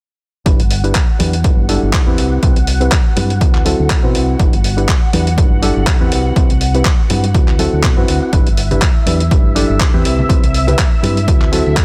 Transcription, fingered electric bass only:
0.46 G1
0.59 G1
1.20 E2
1.44 G1
1.83 G1
2.07 E2
2.18 C2
2.43 C2
2.56 C2
3.17 G2
3.41 D2
3.79 D2
4.04 B2
4.15 C2
4.40 G1
4.53 G1
5.13 E2
5.38 G1
5.76 G1
6.01 E2
6.12 C2
6.36 C2
6.50 C2
7.10 G2
7.34 D2
7.73 D2
7.97 F#2
8.08 D2
8.33 G1
8.47 G1
9.07 E2
9.31 G1
9.69 G1
9.94 E2
10.05 C2
10.30 C2
10.43 C2
11.03 G2
11.28 D2
11.66 D2

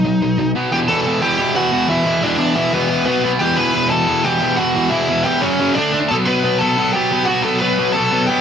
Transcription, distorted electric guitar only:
0.05 B2 F#3
0.22 B2 F#3
0.38 B2 F#3
0.55 B2 F#3 B3
0.71 E2 B2 E3
0.89 E2 B2 E3
1.06 E2 B2 E3
1.22 E2 B2 E3
1.39 E2 B2 E3
1.56 E2 B2 E3
1.72 E2 B2 E3
1.89 E2 B2 E3
2.06 E2 B2 E3
2.23 E2 B2 E3
2.39 E2 B2 E3
2.56 E2 B2 E3
2.74 E2 B2 E3
2.90 E2 B2 E3
3.07 B2 F#3 B3
3.25 B2 F#3 B3
3.41 E2 B2 E3
3.58 E2 B2 E3
3.74 E2 B2 E3
3.92 E2 B2 E3
4.08 E2 B2 E3
4.25 E2 B2 E3
4.42 E2 B2 E3
4.59 E2 B2 E3
4.76 E2 B2 E3
4.92 E2 B2 E3
5.10 E2 B2 E3
5.26 E2 B2 E3
5.42 F#2 C#3 F#3
5.59 F#2 C#3 F#3
5.77 D3 A3 D4
5.93 D3 A3 D4
6.11 B2 F#3 B3
6.27 B2 F#3 B3
6.44 B2 F#3 B3
6.61 B2 F#3 B3
6.78 B2 F#3 B3
6.95 B2 F#3 B3
7.12 B2 F#3 B3
7.28 B2 F#3 B3
7.44 B2 F#3 B3
7.62 B2 F#3 B3
7.79 B2 F#3 B3
7.96 B2 F#3 B3
8.12 B2 F#3 B3
8.29 B2 F#3 B3

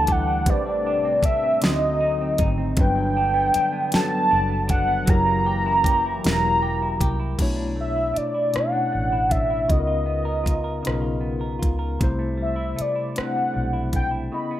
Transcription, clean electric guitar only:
Already playing: E3 A3 D4
0.09 G4
0.27 D4
0.47 A2
0.66 G3
0.87 D4
1.05 C4
1.23 D4
1.43 C4
1.61 D3
1.81 F#3
2.00 D#4
2.21 C4
2.39 D#4
2.58 C4
2.79 G2
2.96 F#3
3.17 D4
3.34 B3
3.55 D4
3.72 B3
3.91 G2
4.10 F#3
4.31 D4
4.49 B3
4.68 D4
4.88 B3
5.06 F#3
5.26 A#3
5.46 G4
5.66 E4
5.84 G4
6.06 E4
6.26 F#3
6.44 A#3
6.62 G4
6.82 E4
7.01 G4
7.20 E4
7.38 B2
7.56 D4
7.76 A3
7.96 E4
8.14 D4
8.34 E4
8.52 B2
8.72 D4
8.92 A3
9.12 E4
9.29 D4
9.50 E4
9.68 C#3
9.87 F4
10.06 B3
10.25 A#4
10.44 F4
10.64 A#4
10.83 C#3
11.02 F4
11.21 B3
11.41 A#4
11.59 F4
11.79 A#4
11.99 C3
12.19 A3
12.37 G3
12.56 E4
12.76 A3
12.95 E4
13.16 C3
13.36 A3
13.54 G3
13.73 E4
13.93 A3
14.11 E4
14.32 C#3
14.51 B3

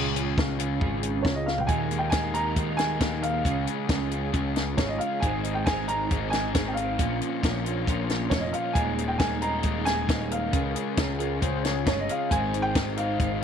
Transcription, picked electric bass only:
Already playing: C#2
0.38 C#2
0.81 G#1
1.25 C#2
1.68 D#2
2.12 D#2
2.57 D#2
3.01 D#2
3.45 C#2
3.89 C#2
4.34 C#2
4.78 G#1
5.23 G#1
5.67 G#1
6.11 G#1
6.55 G#1
6.99 A#1
7.44 A#1
7.88 A#1
8.32 F1
8.75 D#1
9.20 D#1
9.64 D#1
10.08 D#1
10.54 C#2
10.98 C#2
11.42 C#2
11.87 G1
12.31 G#1
12.76 G#1
13.19 G#1

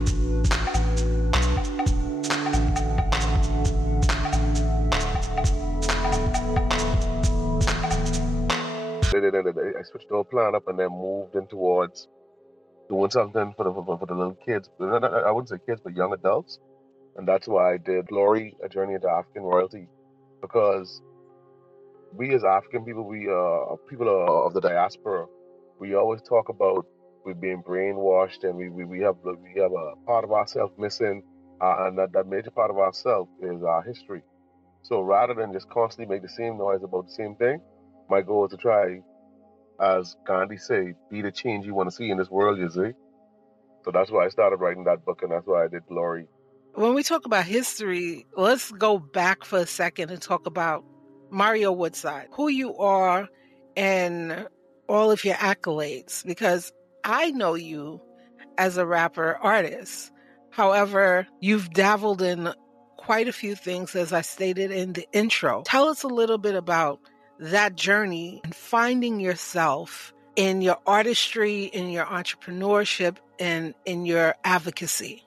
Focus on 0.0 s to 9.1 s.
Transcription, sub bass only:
Already playing: A1
0.74 A1
1.34 B1
1.87 D1
2.53 A1
4.33 A1
4.92 D1
5.44 E1
6.12 D1
7.91 D1
9.03 F#1

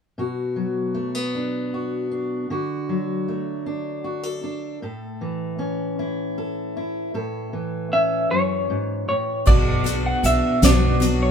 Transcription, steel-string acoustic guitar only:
0.18 B2 F#4
0.56 F#3
0.94 A3
1.15 B3
1.35 D4
1.74 F#4
2.11 D4
2.50 D3 F#4
2.89 F#3
3.28 A3
3.66 D4
4.04 F#4
4.23 A4
4.44 D4
4.82 A2 A4
5.21 E3
5.59 C#4
5.99 E4
6.38 A4
6.77 E4
7.14 A2 A4
7.53 E3
7.93 C#4
8.31 F#2
8.70 G#2
9.09 A2
9.47 B2
9.85 B3
10.25 D4
10.63 B3
11.00 F#3

